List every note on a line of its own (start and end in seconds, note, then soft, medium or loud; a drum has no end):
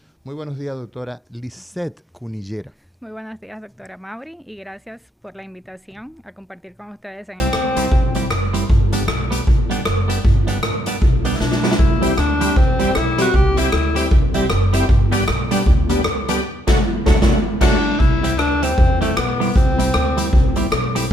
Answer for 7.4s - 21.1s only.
7.40 8.31 C4 loud
7.53 7.73 D2 medium
7.53 cross-stick loud
7.76 7.89 C2 medium
7.76 7.85 G3 medium
7.76 7.86 C4 medium
7.76 7.86 E4 medium
7.76 7.86 G4 medium
7.76 closed hi-hat loud
7.92 8.25 B1 medium
7.92 kick loud
8.15 8.24 G3 loud
8.15 8.24 C4 loud
8.15 8.25 E4 loud
8.15 8.25 G4 loud
8.15 closed hi-hat medium
8.30 8.63 F#1 medium
8.30 cross-stick loud
8.53 8.63 G3 medium
8.53 8.63 C4 medium
8.53 8.63 E4 medium
8.53 8.63 G4 medium
8.53 closed hi-hat loud
8.69 9.02 G1 loud
8.69 kick loud
8.93 9.02 G3 medium
8.93 9.02 B3 medium
8.93 9.02 D4 medium
8.93 9.02 G4 medium
8.93 closed hi-hat loud
9.07 9.41 B1 loud
9.07 cross-stick loud
9.31 9.40 G3 medium
9.31 9.40 B3 medium
9.31 9.41 D4 medium
9.31 9.41 G4 medium
9.31 closed hi-hat medium
9.47 9.80 A1 loud
9.47 kick loud
9.70 9.79 G3 medium
9.70 9.80 B3 loud
9.70 9.80 D4 medium
9.70 9.80 G4 loud
9.70 closed hi-hat medium
9.85 10.19 F#1 medium
9.85 cross-stick loud
10.08 10.18 G3 medium
10.08 10.18 B3 medium
10.08 10.18 D4 medium
10.08 10.18 G4 medium
10.08 closed hi-hat loud
10.24 10.57 G1 loud
10.24 kick loud
10.47 10.57 G3 medium
10.47 10.57 B3 medium
10.47 10.57 D4 loud
10.47 10.57 G4 medium
10.47 closed hi-hat loud
10.63 10.96 A1 medium
10.63 cross-stick loud
10.86 10.96 G3 medium
10.86 10.96 B3 medium
10.86 10.96 D4 medium
10.86 10.96 G4 medium
10.86 closed hi-hat loud
11.02 11.35 B1 medium
11.02 kick loud
11.25 11.34 G3 medium
11.25 11.34 B3 medium
11.25 11.35 D4 loud
11.25 11.35 G4 loud
11.25 closed hi-hat medium
11.35 11.42 E4 medium
11.40 11.73 B1 medium
11.40 11.78 D4 medium
11.40 snare medium
11.52 snare medium
11.63 11.73 G3 medium
11.63 11.73 B3 loud
11.63 11.73 D4 medium
11.63 11.73 G4 medium
11.63 snare medium
11.71 snare medium
11.79 12.12 C2 loud
11.79 12.20 E4 medium
11.79 kick loud
12.01 12.11 G3 medium
12.01 12.14 G3 medium
12.01 12.11 C4 loud
12.01 12.14 C4 medium
12.01 12.12 E4 loud
12.01 12.14 E4 medium
12.01 12.12 G4 loud
12.01 12.14 G4 loud
12.01 closed hi-hat loud
12.18 12.51 D2 medium
12.18 12.58 D4 medium
12.18 cross-stick loud
12.40 12.52 G3 medium
12.40 12.50 G3 medium
12.40 12.52 C4 medium
12.40 12.50 C4 medium
12.40 12.53 E4 medium
12.40 12.50 E4 medium
12.40 12.53 G4 loud
12.40 12.51 G4 medium
12.40 closed hi-hat loud
12.56 12.90 C2 medium
12.56 12.98 C4 medium
12.56 12.61 E4 soft
12.56 12.61 G4 soft
12.56 kick loud
12.79 12.91 G3 medium
12.79 12.89 G3 medium
12.79 12.91 C4 medium
12.79 12.89 C4 medium
12.79 12.91 E4 medium
12.79 12.89 E4 medium
12.79 12.92 G4 loud
12.79 12.90 G4 medium
12.79 closed hi-hat medium
12.95 13.28 B1 medium
12.95 13.20 E4 loud
12.95 cross-stick loud
13.18 13.30 G3 medium
13.18 13.28 G3 medium
13.18 13.30 C4 medium
13.18 13.28 C4 medium
13.18 13.30 E4 medium
13.18 13.28 E4 medium
13.18 13.37 F#4 loud
13.18 13.30 G4 loud
13.18 13.28 G4 loud
13.18 closed hi-hat loud
13.34 13.67 C2 loud
13.34 13.60 G4 loud
13.34 kick loud
13.57 13.66 G3 medium
13.57 13.69 G3 medium
13.57 13.67 C4 medium
13.57 13.69 C4 medium
13.57 13.69 E4 medium
13.57 13.67 E4 medium
13.57 14.12 E4 loud
13.57 13.69 G4 loud
13.57 13.67 G4 medium
13.57 closed hi-hat loud
13.72 14.06 D2 medium
13.72 cross-stick loud
13.95 14.05 G3 medium
13.95 14.08 G3 medium
13.95 14.05 C4 medium
13.95 14.08 C4 medium
13.95 14.05 E4 medium
13.95 14.08 E4 medium
13.95 14.05 G4 loud
13.95 14.08 G4 loud
13.95 closed hi-hat loud
14.11 14.45 C2 medium
14.11 14.17 E4 soft
14.11 14.17 G4 soft
14.11 kick loud
14.34 14.46 G3 medium
14.34 14.44 G3 medium
14.34 14.46 C4 medium
14.34 14.44 C4 medium
14.34 14.46 E4 medium
14.34 14.44 E4 medium
14.34 14.47 G4 loud
14.34 14.44 G4 medium
14.34 closed hi-hat medium
14.50 14.83 F#1 loud
14.50 cross-stick loud
14.73 14.85 G3 medium
14.73 14.82 G3 medium
14.73 14.85 C4 medium
14.73 14.83 C4 medium
14.73 14.85 E4 medium
14.73 14.83 E4 medium
14.73 14.86 G4 loud
14.73 14.83 G4 loud
14.73 closed hi-hat loud
14.89 15.22 G1 loud
14.89 kick loud
15.12 15.24 G3 medium
15.12 15.21 G3 medium
15.12 15.24 B3 medium
15.12 15.21 B3 medium
15.12 15.24 D4 medium
15.12 15.22 D4 medium
15.12 15.24 G4 loud
15.12 15.22 G4 medium
15.12 closed hi-hat loud
15.28 15.61 B1 medium
15.28 cross-stick loud
15.51 15.60 G3 medium
15.51 15.63 G3 loud
15.51 15.63 B3 medium
15.51 15.60 B3 medium
15.51 15.61 D4 medium
15.51 15.63 D4 medium
15.51 15.63 G4 loud
15.51 15.61 G4 medium
15.51 closed hi-hat loud
15.66 16.00 D2 medium
15.66 15.72 D4 soft
15.66 15.71 G4 soft
15.66 kick loud
15.89 16.01 G3 medium
15.89 15.99 G3 medium
15.89 16.01 B3 medium
15.89 15.99 B3 loud
15.89 16.02 D4 medium
15.89 15.99 D4 loud
15.89 16.02 G4 loud
15.89 15.99 G4 loud
15.89 closed hi-hat medium
16.04 16.39 C#2 medium
16.04 cross-stick loud
16.29 16.38 G3 medium
16.29 16.40 G3 loud
16.29 16.38 B3 medium
16.29 16.41 B3 medium
16.29 16.38 D4 medium
16.29 16.41 D4 medium
16.29 16.38 G4 loud
16.29 16.41 G4 loud
16.29 closed hi-hat loud
16.67 16.78 D2 loud
16.67 16.78 F#3 loud
16.67 16.78 A3 loud
16.67 16.79 D4 loud
16.67 16.79 F#4 loud
16.67 kick loud
16.67 snare loud
16.67 crash medium
17.06 17.17 D2 loud
17.06 17.17 F#3 loud
17.06 17.17 F#3 medium
17.06 17.17 A3 loud
17.06 17.17 A3 medium
17.06 17.17 D4 medium
17.06 17.18 D4 medium
17.06 17.17 F#4 loud
17.06 17.18 F#4 medium
17.06 kick loud
17.06 snare loud
17.22 17.38 D2 loud
17.22 17.38 F#3 loud
17.22 17.38 A3 loud
17.22 17.38 D4 loud
17.22 17.38 F#4 loud
17.22 17.39 F#4 loud
17.22 kick loud
17.22 snare loud
17.61 17.77 D2 loud
17.61 17.77 F#3 loud
17.61 17.77 A3 loud
17.61 18.01 D4 loud
17.61 17.77 D4 loud
17.61 17.77 F#4 loud
17.61 17.78 F#4 loud
17.61 kick loud
17.61 snare loud
17.61 crash medium
17.99 18.39 C2 loud
17.99 18.40 E4 loud
17.99 kick loud
18.23 18.32 G3 medium
18.23 18.33 C4 medium
18.23 18.33 E4 loud
18.23 18.33 G4 loud
18.23 closed hi-hat loud
18.38 18.72 D2 medium
18.38 18.65 D4 medium
18.38 cross-stick loud
18.62 18.71 G3 medium
18.62 19.01 C4 loud
18.62 18.72 C4 medium
18.62 18.72 E4 medium
18.62 18.72 G4 medium
18.62 closed hi-hat loud
18.78 19.11 E2 medium
18.78 kick loud
19.01 19.10 G3 loud
19.01 19.19 A3 medium
19.01 19.10 C4 medium
19.01 19.10 E4 medium
19.01 19.11 G4 loud
19.01 closed hi-hat medium
19.17 19.50 B1 medium
19.17 19.57 B3 medium
19.17 cross-stick loud
19.40 19.49 G3 medium
19.40 19.49 C4 medium
19.40 19.49 E4 medium
19.40 19.50 G4 medium
19.40 open hi-hat medium
19.56 19.88 C2 loud
19.56 20.72 C4 medium
19.56 kick loud
19.56 hi-hat pedal medium
19.78 19.88 G3 medium
19.78 19.88 C4 medium
19.78 19.88 E4 medium
19.78 19.88 G4 medium
19.78 closed hi-hat loud
19.94 20.28 D2 loud
19.94 cross-stick loud
20.17 20.26 G3 medium
20.17 20.27 C4 medium
20.17 20.27 E4 medium
20.17 20.27 G4 loud
20.17 closed hi-hat medium
20.33 20.66 C2 medium
20.33 kick loud
20.56 20.65 G3 medium
20.56 20.65 C4 medium
20.56 20.66 E4 medium
20.56 20.66 G4 loud
20.56 closed hi-hat medium
20.72 21.05 B1 loud
20.72 cross-stick loud
20.95 21.04 G3 medium
20.95 21.04 C4 medium
20.95 21.05 E4 medium
20.95 21.05 G4 loud
20.95 closed hi-hat loud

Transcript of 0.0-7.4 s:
Muy buenos días, doctora Lisette Cunillera. Muy buenos días, doctora Mauri, y gracias por la invitación a compartir con ustedes en